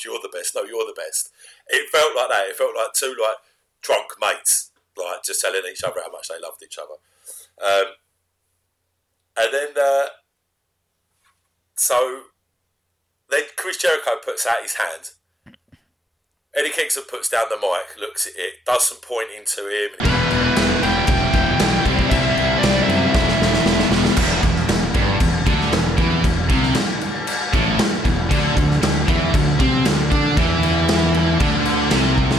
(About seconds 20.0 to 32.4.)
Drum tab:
CC |x-x-x-x-x-x-x-x-|x-x-x-x---------|x-x-x-x-x-x-x-x-|x-x-x-x-x-x-x-x-|
SD |----o-------o---|----o---oooooooo|---oo------oo---|---oo-------o---|
BD |o-------o-o---oo|o-------o-------|o-o---o-o-o---o-|o-o-------o---o-|

CC |x-x-x-x-x-x-x-x-|x-x-x-x-x-x-x---|
SD |---oo-------o---|----o-------o--o|
BD |o-o---o-o-o---o-|o-------o-----o-|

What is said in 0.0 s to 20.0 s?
You're the best. No, you're the best. It felt like that. It felt like two like drunk mates, like just telling each other how much they loved each other. Um, and then, uh, so then Chris Jericho puts out his hand. Eddie Kingston puts down the mic, looks at it, does some pointing to him, and